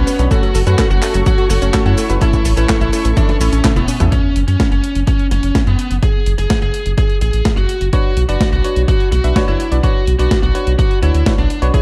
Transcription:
Already playing: B3 C#4 D4 F#4 B4 F#5 B5
0.07 B3, open hi-hat, cabasa
0.19 B1 F#3 B3 D4 F#4 C#5, closed hi-hat, cabasa
0.31 F#3 A3 C#4 F#4 A4 C#5 C#6, kick, closed hi-hat, cabasa
0.43 F#3, closed hi-hat
0.55 F#1 A4, open hi-hat, cabasa
0.67 F#2 A3 C#4 F#4 B4, closed hi-hat, cabasa
0.79 A4, kick, snare, clap, closed hi-hat, cabasa
0.90 F#1 F#4 F#5, cabasa
1.02 A3 C#4 F#4 A4, clap, open hi-hat, cabasa
1.14 F#1 F#3, closed hi-hat, cabasa
1.26 F#3 F#4, kick, closed hi-hat, cabasa
1.38 F#3, closed hi-hat
1.50 F#1 F#4 A4, snare, open hi-hat, cabasa
1.62 F#1 A3 C#4 F#4 C#5, closed hi-hat, cabasa
1.74 A3 C#4 F#4 A4, kick, snare, clap, closed hi-hat, cabasa
1.86 F#2 E4 F#5, closed hi-hat
1.98 A3, open hi-hat, cabasa
2.10 F#1 F#3 A3 C#4 F#4 B4, closed hi-hat, cabasa
2.21 E3 A3 C#4 E4 A4 E5 C#6, kick, closed hi-hat, cabasa
2.33 E3, kick, closed hi-hat, cabasa
2.45 A1 A4, open hi-hat, cabasa
2.57 A1 A3 C#4 E4 B4, closed hi-hat, cabasa
2.69 A4, kick, snare, clap, closed hi-hat, cabasa
2.81 A1 E4 E5, closed hi-hat, cabasa
2.93 A3 C#4 E4 A4, open hi-hat, cabasa
3.05 A1 E3, closed hi-hat, cabasa
3.17 E3 D4, kick, closed hi-hat, cabasa
3.29 E3, snare, closed hi-hat
3.40 A1 A3 C#4 E4 A4, open hi-hat, cabasa
3.52 A1 C#4, closed hi-hat, cabasa
3.64 A3 C#4 E4 A4, kick, snare, clap, closed hi-hat, high tom, cabasa
3.76 E1 B3 E4, closed hi-hat, high tom, cabasa
3.88 C#4, open hi-hat, cabasa
4.00 A1 E3 A3 C#4 E4 A4, closed hi-hat, mid tom, cabasa
4.12 C#4, kick, closed hi-hat
4.36 F#1, closed hi-hat
4.48 F#2 C#4, closed hi-hat
4.60 kick, snare, closed hi-hat
4.72 F#1 C#4, closed hi-hat
4.84 closed hi-hat
4.95 F#1, closed hi-hat
5.07 C#4, kick, closed hi-hat
5.19 closed hi-hat
5.31 F#1 C#4, snare, closed hi-hat
5.43 F#1, closed hi-hat
5.55 kick, snare, closed hi-hat
5.67 F#2 B3, closed hi-hat
5.79 closed hi-hat
5.91 F#1, closed hi-hat
6.03 G#4, kick, closed hi-hat
6.26 F#1, closed hi-hat
6.38 F#1 G#4, closed hi-hat
6.50 kick, snare, closed hi-hat
6.62 F#1 G#4, closed hi-hat
6.74 closed hi-hat
6.86 F#1, closed hi-hat
6.98 G#4, kick, closed hi-hat
7.09 closed hi-hat
7.21 A1 G#4, closed hi-hat
7.33 A1, closed hi-hat
7.45 kick, snare, closed hi-hat
7.57 F#1 F#4, closed hi-hat
7.69 closed hi-hat
7.81 F#1, closed hi-hat
7.93 D4 F#4 B4 C#5, kick, closed hi-hat
8.17 B1, closed hi-hat
8.29 F#1 D4 F#4 B4 D5, closed hi-hat
8.41 kick, snare, closed hi-hat
8.52 B1 F#4, closed hi-hat
8.64 D4 F#4 B4 C#5, closed hi-hat
8.76 B1, closed hi-hat
8.88 F#4, kick, closed hi-hat
9.00 closed hi-hat
9.12 B1 F#4, snare, closed hi-hat
9.24 B1 D4 F#4 B4 E5, closed hi-hat
9.36 D4 F#4 B4 C#5, kick, snare, closed hi-hat
9.48 F#1 E4, closed hi-hat
9.60 closed hi-hat
9.72 B1 D4 F#4 B4 D5, closed hi-hat
9.83 D4 F#4 B4 C#5, kick, closed hi-hat
10.07 B1, closed hi-hat
10.19 B1 D4 F#4 B4 D5, closed hi-hat
10.31 kick, snare, closed hi-hat
10.43 B1 F#4, closed hi-hat
10.55 D4 F#4 B4 C#5, closed hi-hat
10.67 B1, closed hi-hat
10.79 F#4, kick, closed hi-hat
10.91 closed hi-hat
11.02 D2 D4 E4 F#4 B4 C#5, closed hi-hat
11.14 D2, closed hi-hat
11.26 D4 F#4 B4 C#5, kick, snare, closed hi-hat
11.38 B1 D4, closed hi-hat
11.50 closed hi-hat
11.62 B1 D4 F#4 B4 C#5, closed hi-hat
11.74 E4 G#4 B4 C#5 E5 B5, kick, closed hi-hat

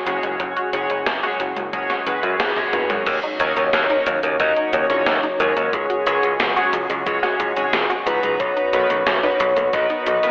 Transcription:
Already playing: C#3 F#3 G#3 F#4 G#4
0.06 F#1 F#3 G#3 C#4 F#4 G#4 C#5, closed hi-hat
0.23 F#1 G#3, closed hi-hat
0.40 F#1 F#3, kick, closed hi-hat
0.57 F#4, closed hi-hat
0.73 F#1 F#3 G#3 C#4 F#4 G#4 C#5, closed hi-hat
0.90 F#1 G#3, closed hi-hat
1.06 F#1 F#3, kick, snare, closed hi-hat
1.23 G#3 C#4 F#4 G#4 C#5, closed hi-hat
1.40 F#1 F#3, closed hi-hat
1.57 F#1 G#3, closed hi-hat
1.73 F#1 F#3 G#3 C#4 F#4 G#4 C#5, kick, closed hi-hat
1.90 F#4, snare, closed hi-hat
2.07 F#1 F#3 G#3 C#4 F#4 G#4 B4, closed hi-hat
2.23 F#2 F#4, closed hi-hat
2.40 F#1 F#4 G#4, kick, snare, closed hi-hat
2.56 G#3 C#4 F#4 G#4 C#5, closed hi-hat, high tom
2.73 F#1 F#4 B4, closed hi-hat, mid tom
2.90 F#2 G#3, closed hi-hat, mid tom
3.06 D#2 C#3 F#3 A#3 D#4 F#4 C#5, kick, closed hi-hat, crash, shaker
3.23 D#4, closed hi-hat
3.40 D#2 F#3 C#4 D#4 F#4 A#4 C#5, closed hi-hat, shaker
3.57 D#2 A#3, closed hi-hat, shaker
3.73 D#2 F#3, snare, closed hi-hat, shaker
3.90 C#4 D#4 F#4 A#4 C#5, closed hi-hat
4.06 D#2 F#3, closed hi-hat, shaker
4.23 D#2 A#3, closed hi-hat, shaker
4.39 D#2 F#3 C#4 D#4 F#4 A#4 C#5 D#5, kick, closed hi-hat, shaker
4.56 D#4, closed hi-hat
4.73 D#2 F#3 C#5, closed hi-hat, shaker
4.90 A#1 A#3 C#4 D#4 F#4 A#4 C#5, closed hi-hat, shaker
5.06 D#2 F#3, snare, closed hi-hat, shaker
5.23 D#4, closed hi-hat
5.40 D#2 F#3 G#3 C#4 F#4 G#4 A#4 C#5, closed hi-hat, shaker
5.57 D#2 A#3, closed hi-hat, shaker
5.73 C#2 C#3 F#3 G#3 G#4, kick, closed hi-hat, shaker
5.90 F#4, closed hi-hat
6.07 C#2 F#3 G#3 C#4 F#4 G#4 C#5, closed hi-hat, shaker
6.23 C#2 G#3, closed hi-hat, shaker
6.40 C#2 F#3 F#4, snare, closed hi-hat, shaker
6.56 G#3 C#4 F#4 G#4 C#5, closed hi-hat, shaker
6.73 C#2 F#3, closed hi-hat, shaker
6.90 C#2 G#3, closed hi-hat, shaker
7.06 C#2 F#3 G#3 C#4 F#4 G#4 C#5, kick, closed hi-hat, shaker
7.23 F#4, snare, closed hi-hat
7.40 C#2 F#3, kick, closed hi-hat, shaker
7.56 G#1 G#3 C#4 F#4 G#4 C#5, closed hi-hat, shaker
7.73 C#2 F#3 G#4, snare, closed hi-hat, shaker
7.90 F#4, closed hi-hat, shaker
8.06 C#2 F#3 B3 D#4 F#4 B4 A#5, closed hi-hat, shaker
8.23 C#2 G#3, closed hi-hat, shaker
8.40 B1 B2 F#3 B3 C#5, kick, closed hi-hat, shaker
8.57 D#4, closed hi-hat
8.73 B1 F#3 B3 D#4 F#4 A#4 B4, closed hi-hat, shaker
8.90 B1 A#3, closed hi-hat, shaker
9.07 B1 F#3, snare, closed hi-hat, shaker
9.23 B3 D#4 F#4 A#4 B4, closed hi-hat
9.40 B1 F#3, closed hi-hat, shaker
9.57 B1 A#3, closed hi-hat, shaker
9.73 B1 F#3 B3 D#4 F#4 A#4 B4 D#5, kick, closed hi-hat, shaker
9.90 D#4, closed hi-hat
10.07 B1 F#3 D#5, closed hi-hat, shaker
10.23 F#1 A#3 B3 D#4 F#4 A#4 B4, closed hi-hat, shaker

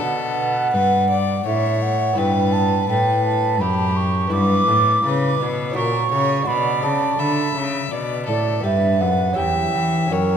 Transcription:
Already playing: B3 A4
0.00 B2 D4 B4 F#5
0.74 G2 B4
1.10 D5
1.46 A2 C#5 E5
1.82 F#5
2.13 B3 E4 B4
2.18 G2 B4 G5
2.53 A5
2.89 A2 B4 G5
3.26 A5
3.60 F#2 G4 B5
3.96 C#6
4.27 B3 E4 B4
4.32 G2 B4 D6
4.68 A2
5.04 C#3 B4
5.39 B2
5.71 C#4 F#4
5.76 A#2 A#4 C#6
6.11 C#3 C#5
6.42 D4 F#4
6.47 B2 D5 B5
6.83 C#3 A5
7.19 D3 E5 B5
7.55 C#3
7.91 B2 D5
8.26 A2 A4 D5
8.60 G2 B3 D4 G4 B4
8.65 G2 E5
9.01 F#2 F#5
9.33 C#4 E4 G4
9.37 E2 E5 G5
9.74 E3
10.07 C#4 F#4
10.11 F#2 A#4 C#5

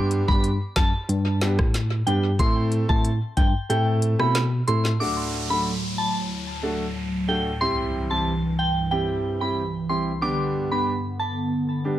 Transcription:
Already playing: G2 G3 B3 D4 G4
0.11 closed hi-hat
0.28 G2 G3 B3 D4 G4 B5, kick
0.44 closed hi-hat
0.76 F#2 A5, kick, snare, closed hi-hat
1.09 G2, closed hi-hat
1.41 G3 B3 D4 G4, snare, closed hi-hat
1.59 A2, kick, cross-stick
1.74 snare, closed hi-hat
2.06 G2 G3 B3 D4 G4 G5, closed hi-hat
2.39 A2 A3 C4 E4 A4 C6, kick, closed hi-hat
2.72 closed hi-hat
2.89 A2 A3 C4 E4 A4 A5, kick
3.05 closed hi-hat
3.37 G2 G5, kick, closed hi-hat
3.69 A2 A3 C4 E4 A4 G5, closed hi-hat
4.02 closed hi-hat
4.19 B2 A3 C4 E4 A4 B5, cross-stick
4.35 snare, closed hi-hat
4.67 A2 A3 C4 E4 A4 C6, closed hi-hat
4.85 snare
5.00 D2 A2 F#3 A3 D4 F#4 A4 D6, downlifter
5.50 A3 D4 F#4 A4 B5
5.98 A5
6.63 A3 D4 F#4 A4
7.28 A3 D4 F#4 A4 G5
7.60 C2 G2 E3 G3 C4 E4 G4 C6
8.10 G3 C4 E4 G4 A5
8.59 G5
8.91 G3 C4 E4 G4 G5
9.41 G3 C4 E4 G4 B5
9.89 G3 C4 E4 G4 C6
10.21 D3 G3 B3 D4 G4 D6
10.71 G3 B3 D4 G4 B5
11.19 A5
11.84 G3 B3 D4 G4

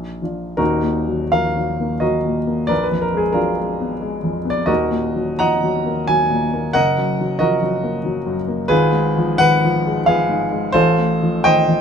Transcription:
Already playing: A#1 A#4
0.22 F3 D4 F4
0.57 D#1 D#2 D#4 F#4 A#4
0.83 A#2
1.08 F#3
1.32 F3 A#4 F5
1.57 F#3
1.80 A#3
2.00 F#3 F#4 A#4 D#5
2.25 A#2
2.47 A#3
2.67 A#1 A#4 B4 D5
2.83 B4
2.92 F2
3.02 A#4
3.14 G#3 G#4
3.33 F#3 D4 F4 A#4
3.57 G#3
3.80 B3
4.01 G#3
4.23 F2
4.45 B3
4.50 D5
4.66 D#1 D#2 F#4 A#4 D#5
4.91 A#2
5.16 F#3
5.39 F3 D#5 F#5 A#5
5.64 F#3
5.86 A#3
6.07 F#3 G#5
6.30 A#2
6.54 A#3
6.73 F#1 A#4 D#5 F#5
6.98 F#2
7.20 F#3
7.39 F3 F#4 A#4 D#5
7.63 F#3
7.84 A#3
8.05 F#3
8.26 F#2
8.48 A#3
8.68 G#1 F4 G#4 B4
8.92 G#2
9.18 F3
9.38 D#3 B4 F#5
9.65 F3
9.87 G#3
10.06 F3 G#4 B4 F5
10.29 G#2
10.52 G#3
10.72 A1 F4 A4 C5
10.98 A2
11.23 F3
11.44 D#3 C5 D#5 G5
11.68 F3

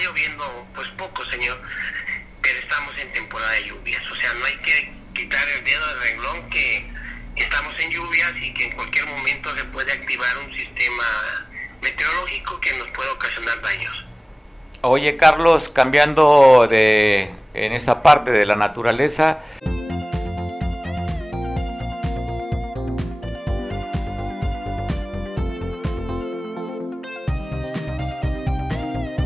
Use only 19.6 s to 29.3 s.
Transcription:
Already playing: C5
19.66 F2 F3 A3 C4 F4 A4, kick, closed hi-hat
19.78 A3
19.90 F2 F3 F5, closed hi-hat
20.01 C4
20.13 F3 C4 F4 A4, kick, snare, closed hi-hat
20.25 F2 F4
20.37 F2 C4 F4 A4, closed hi-hat
20.49 F5
20.61 F2 F3 F5, kick, closed hi-hat
20.73 A3
20.85 F2 F3 F5, closed hi-hat
20.97 F2 C4
21.09 D#2 F3, kick, snare, closed hi-hat
21.21 F4
21.32 A#1 F3 A#3 C4 F4 A#4 G5, closed hi-hat
21.44 F5
21.56 F3 F5, kick, closed hi-hat
21.68 A#3
21.80 A#1 F3 F5, closed hi-hat
21.92 C4
22.04 F3 C4 F4 A#4, kick, snare, closed hi-hat
22.16 A#1 F4
22.28 A#1 C4 F4 A#4, closed hi-hat
22.40 F5
22.51 A#1 F3, kick, closed hi-hat
22.63 A#3
22.75 A#1 F3 C4 F4 G4, closed hi-hat
22.87 A#1 C4
22.99 A#1 F3, kick, snare, closed hi-hat
23.11 F4
23.23 A1 F3 D5, closed hi-hat
23.35 F5
23.47 G1 G3 B3 D4 F4 G4 B4, kick, closed hi-hat
23.59 B3
23.71 G1 G3 F5, closed hi-hat
23.83 D4
23.94 G3 B3 F4 G4, kick, snare, closed hi-hat
24.07 G1 F4
24.18 G1 B3 F4 G4, closed hi-hat
24.30 G4
24.42 G1 G3 F5, kick, closed hi-hat
24.54 B3
24.66 G1 G3, closed hi-hat
24.78 G1 D4
24.89 F1 G3 D5, kick, snare, closed hi-hat
25.02 F4
25.13 F1 G3, closed hi-hat
25.26 G4
25.37 F1 F3 A3 C4 F4 A4, kick, closed hi-hat
25.49 A3
25.61 F1 F3, closed hi-hat
25.73 C4
25.85 F3 C4 F4 C5, kick, snare, closed hi-hat
25.97 F1 F4
26.09 F1 C4 F4 C5, closed hi-hat
26.21 F5
26.32 F3
26.44 A3
26.56 F3 C4 F4 A4
26.68 C4
26.80 F3
26.92 F4
27.04 F3 C5
27.16 F5
27.28 C2 C3 D#3 C4 D#4 G4 D#5, kick, closed hi-hat, crash
27.40 G3
27.52 C2 D#3, closed hi-hat
27.64 C4 D#4 G4, closed hi-hat
27.75 D#3, snare, closed hi-hat
27.87 C2 D#4
27.99 C2 C4 D#4 G4 F5, closed hi-hat
28.11 D#5, closed hi-hat
28.23 C2 D#3 C4 D#4 G4 D#5, kick, closed hi-hat
28.35 G3
28.46 C2 D#3 G5, kick, closed hi-hat
28.59 C2, closed hi-hat
28.70 A#1 D#3 C4 D#4 A#4 F5, snare, closed hi-hat
28.83 D#4
28.94 A#1 D#3, open hi-hat
29.07 D#5, closed hi-hat
29.18 C2 D#3 C4 D#4 G4 A4 D#5, kick, closed hi-hat

